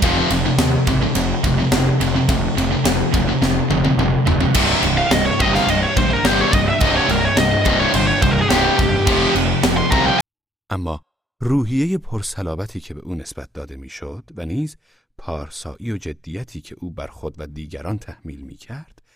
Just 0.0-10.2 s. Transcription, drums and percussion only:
0.02 kick, ride
0.30 ride
0.59 snare, ride
0.87 kick, ride
1.15 ride
1.44 kick, ride
1.72 snare, ride
2.01 ride
2.29 kick, ride
2.58 ride
2.85 snare, ride
3.14 kick, ride
3.42 snare
3.71 high tom
3.85 high tom
3.99 mid tom
4.27 floor tom
4.41 floor tom
4.54 kick, crash
4.83 crash
5.11 snare, crash
5.40 kick, crash
5.55 snare
5.68 crash
5.97 kick, crash
6.25 snare, crash
6.53 kick, crash
6.80 kick, crash
7.09 crash
7.37 snare, crash
7.65 kick, crash
7.94 crash
8.22 kick, crash
8.51 snare, crash
8.79 kick, crash
9.07 kick, crash
9.36 crash
9.63 snare, crash
9.92 kick, crash

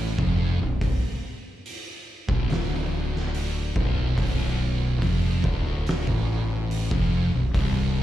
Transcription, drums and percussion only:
0.18 kick
0.81 kick, open hi-hat
1.66 open hi-hat
2.29 kick
2.50 snare, open hi-hat
3.16 snare
3.35 open hi-hat
3.76 kick
4.18 kick, open hi-hat
5.02 kick, open hi-hat
5.44 kick
5.87 snare, open hi-hat
6.07 kick
6.71 open hi-hat
6.91 kick
7.54 kick, open hi-hat

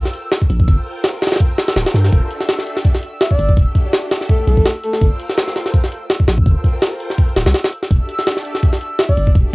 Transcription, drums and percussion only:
0.05 snare
0.14 closed hi-hat
0.32 snare, closed hi-hat
0.42 kick
0.50 closed hi-hat
0.60 kick
0.68 kick, closed hi-hat
1.04 snare, open hi-hat
1.22 snare, closed hi-hat
1.27 snare, closed hi-hat
1.32 snare, closed hi-hat
1.36 snare, closed hi-hat
1.40 kick, closed hi-hat
1.58 snare, closed hi-hat
1.68 snare, closed hi-hat
1.76 snare, closed hi-hat
1.86 snare, closed hi-hat
1.95 snare
2.04 snare, closed hi-hat
2.12 kick, closed hi-hat
2.31 closed hi-hat
2.41 snare
2.49 snare, closed hi-hat
2.59 snare
2.67 closed hi-hat
2.77 snare
2.85 kick, closed hi-hat
2.95 snare
3.03 closed hi-hat
3.21 snare, closed hi-hat
3.31 kick
3.39 closed hi-hat
3.49 kick
3.57 kick, closed hi-hat
3.75 kick, closed hi-hat
3.93 snare, open hi-hat
4.11 snare, closed hi-hat
4.21 snare
4.29 kick, closed hi-hat
4.47 closed hi-hat
4.57 kick
4.66 snare, closed hi-hat
4.75 closed hi-hat
4.84 closed hi-hat
4.93 snare
5.01 kick, closed hi-hat
5.20 closed hi-hat
5.30 snare
5.38 snare, closed hi-hat
5.48 snare
5.56 snare, closed hi-hat
5.66 snare
5.74 kick, closed hi-hat
5.84 snare
5.92 closed hi-hat
6.10 snare, closed hi-hat
6.20 kick
6.28 snare, closed hi-hat
6.38 kick
6.46 kick, closed hi-hat
6.64 kick, closed hi-hat
6.82 snare, open hi-hat
7.00 closed hi-hat
7.10 snare
7.18 kick, closed hi-hat
7.36 snare, closed hi-hat
7.46 snare, closed hi-hat
7.54 snare, closed hi-hat
7.64 snare, closed hi-hat
7.73 closed hi-hat
7.83 snare
7.91 kick, closed hi-hat
8.09 closed hi-hat
8.19 snare
8.27 snare, closed hi-hat
8.37 snare
8.45 closed hi-hat
8.55 snare
8.63 kick, closed hi-hat
8.73 snare
8.81 closed hi-hat
8.99 snare, closed hi-hat
9.09 kick
9.17 closed hi-hat
9.27 kick
9.35 kick, closed hi-hat

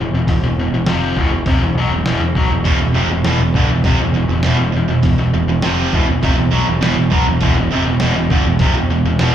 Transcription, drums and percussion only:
0.27 kick, open hi-hat
0.87 snare, open hi-hat
1.17 kick
1.46 kick, open hi-hat
2.06 snare, open hi-hat
2.35 kick
2.65 kick, open hi-hat
3.25 snare, open hi-hat
3.54 kick
3.84 kick, open hi-hat
4.43 snare, open hi-hat
5.03 kick, open hi-hat
5.62 snare, open hi-hat
5.93 kick
6.23 kick, open hi-hat
6.83 snare, open hi-hat
7.12 kick
7.41 kick, open hi-hat
8.00 snare, open hi-hat
8.30 kick
8.59 kick, open hi-hat
9.19 snare, open hi-hat

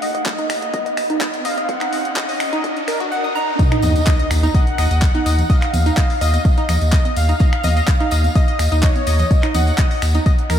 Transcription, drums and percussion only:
0.02 open hi-hat
0.15 closed hi-hat
0.26 kick, clap, closed hi-hat
0.38 closed hi-hat
0.50 finger snap, open hi-hat
0.62 closed hi-hat
0.74 kick, closed hi-hat
0.86 closed hi-hat
0.97 finger snap, open hi-hat
1.10 closed hi-hat
1.21 kick, clap, closed hi-hat
1.34 closed hi-hat
1.45 open hi-hat
1.57 closed hi-hat
1.69 kick, closed hi-hat
1.81 finger snap, clap, closed hi-hat
1.93 open hi-hat
2.05 closed hi-hat
2.16 kick, clap, closed hi-hat
2.29 open hi-hat
2.40 finger snap, open hi-hat
2.53 closed hi-hat
2.64 kick, closed hi-hat
2.77 closed hi-hat
2.88 finger snap, open hi-hat
3.00 kick, closed hi-hat
3.59 kick, closed hi-hat, tambourine
3.72 finger snap, closed hi-hat
3.82 open hi-hat, tambourine, high conga, low conga
3.96 closed hi-hat, tambourine
4.07 kick, clap, closed hi-hat
4.19 closed hi-hat
4.31 finger snap, open hi-hat, tambourine
4.43 closed hi-hat, tambourine, high conga
4.54 kick, closed hi-hat, tambourine
4.67 closed hi-hat
4.78 finger snap, open hi-hat, tambourine
4.91 closed hi-hat, tambourine
5.02 kick, clap, closed hi-hat, tambourine
5.15 closed hi-hat, high conga
5.26 open hi-hat, tambourine
5.38 closed hi-hat, tambourine, low conga
5.50 kick, closed hi-hat
5.62 finger snap, clap, closed hi-hat
5.74 open hi-hat, tambourine, high conga, low conga
5.86 closed hi-hat, tambourine
5.97 kick, clap, closed hi-hat
6.10 open hi-hat
6.21 open hi-hat, tambourine
6.33 closed hi-hat, tambourine, high conga
6.45 kick, closed hi-hat, tambourine
6.58 closed hi-hat
6.69 finger snap, open hi-hat, tambourine, low conga
6.81 closed hi-hat, tambourine
6.92 kick, clap, closed hi-hat, tambourine
7.05 closed hi-hat, high conga
7.16 open hi-hat, tambourine
7.29 closed hi-hat, tambourine
7.39 kick, closed hi-hat, tambourine
7.53 finger snap, closed hi-hat
7.64 open hi-hat, tambourine, high conga, low conga
7.77 closed hi-hat, tambourine
7.88 kick, clap, closed hi-hat
8.00 closed hi-hat
8.11 open hi-hat, tambourine
8.24 closed hi-hat, tambourine, high conga
8.36 kick, closed hi-hat, tambourine
8.48 closed hi-hat
8.59 finger snap, open hi-hat, tambourine
8.72 closed hi-hat, tambourine
8.83 kick, clap, closed hi-hat
8.96 closed hi-hat, high conga
9.07 open hi-hat, tambourine
9.19 closed hi-hat, tambourine, low conga
9.31 kick, closed hi-hat, tambourine
9.43 finger snap, clap, closed hi-hat
9.54 open hi-hat, tambourine, high conga, low conga
9.67 closed hi-hat, tambourine
9.78 kick, clap, closed hi-hat
9.91 open hi-hat
10.02 finger snap, open hi-hat, tambourine
10.14 closed hi-hat, tambourine, high conga
10.26 kick, closed hi-hat, tambourine
10.39 closed hi-hat
10.50 finger snap, open hi-hat, tambourine, low conga

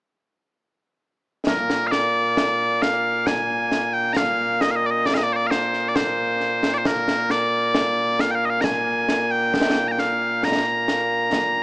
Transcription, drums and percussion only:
1.47 concert bass drum, snare
1.70 snare
1.92 snare
2.37 concert bass drum, snare
2.82 snare
3.27 concert bass drum, snare
3.72 snare
4.16 concert bass drum, snare
4.61 snare
5.06 concert bass drum, snare
5.51 snare
5.73 snare
5.96 concert bass drum, snare
6.40 snare
6.63 snare
6.85 concert bass drum, snare
7.08 snare
7.30 snare
7.75 concert bass drum, snare
8.19 snare
8.64 concert bass drum, snare
9.09 snare
9.54 concert bass drum, snare
9.98 snare
10.43 concert bass drum, snare
10.88 snare
11.33 concert bass drum, snare

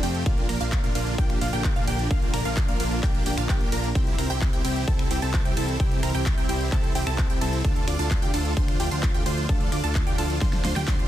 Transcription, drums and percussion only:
0.03 open hi-hat, ride
0.15 closed hi-hat
0.26 kick, closed hi-hat
0.38 closed hi-hat
0.49 finger snap, open hi-hat, ride
0.61 closed hi-hat
0.72 kick, clap, closed hi-hat
0.84 closed hi-hat
0.95 open hi-hat, ride
1.07 closed hi-hat
1.18 kick, closed hi-hat
1.30 finger snap, closed hi-hat
1.41 open hi-hat, ride
1.53 closed hi-hat
1.64 kick, clap, closed hi-hat
1.76 closed hi-hat
1.87 open hi-hat, ride
1.99 closed hi-hat
2.11 kick, closed hi-hat
2.22 closed hi-hat
2.34 finger snap, open hi-hat, ride
2.45 closed hi-hat
2.57 kick, clap, closed hi-hat
2.68 closed hi-hat
2.80 open hi-hat, ride
2.92 closed hi-hat
3.03 kick, clap, closed hi-hat
3.15 closed hi-hat
3.26 open hi-hat, ride
3.38 finger snap
3.49 kick, clap, closed hi-hat
3.61 closed hi-hat
3.72 open hi-hat, ride
3.84 closed hi-hat
3.95 kick, closed hi-hat
4.07 closed hi-hat
4.18 finger snap, open hi-hat, ride
4.30 closed hi-hat
4.41 kick, clap, closed hi-hat
4.53 closed hi-hat
4.65 open hi-hat, ride
4.76 closed hi-hat
4.88 kick, closed hi-hat
4.99 finger snap, closed hi-hat
5.11 open hi-hat, ride
5.22 closed hi-hat
5.34 kick, clap, closed hi-hat
5.45 closed hi-hat
5.57 open hi-hat, ride
5.68 closed hi-hat
5.80 kick, closed hi-hat
5.91 closed hi-hat
6.03 finger snap, open hi-hat, ride
6.15 closed hi-hat
6.26 kick, clap, closed hi-hat
6.38 closed hi-hat
6.49 open hi-hat, ride
6.61 closed hi-hat
6.72 kick, clap, closed hi-hat
6.84 closed hi-hat
6.95 open hi-hat, ride
7.07 finger snap
7.18 kick, clap, closed hi-hat
7.30 closed hi-hat
7.41 open hi-hat, ride
7.53 closed hi-hat
7.65 kick, closed hi-hat
7.76 closed hi-hat
7.88 finger snap, open hi-hat, ride
7.99 closed hi-hat
8.11 kick, clap, closed hi-hat
8.22 closed hi-hat
8.34 open hi-hat, ride
8.45 closed hi-hat
8.57 kick, closed hi-hat
8.68 finger snap, closed hi-hat
8.80 open hi-hat, ride
8.91 closed hi-hat
9.03 kick, clap, closed hi-hat
9.15 closed hi-hat
9.26 open hi-hat, ride
9.38 closed hi-hat
9.49 kick, closed hi-hat
9.61 closed hi-hat
9.72 finger snap, open hi-hat, ride
9.84 closed hi-hat
9.95 kick, clap, closed hi-hat
10.07 closed hi-hat
10.18 open hi-hat, ride
10.30 closed hi-hat
10.41 kick, snare, closed hi-hat
10.53 snare, closed hi-hat
10.65 snare, open hi-hat, ride
10.76 snare
10.88 kick, snare, clap, closed hi-hat
10.99 closed hi-hat

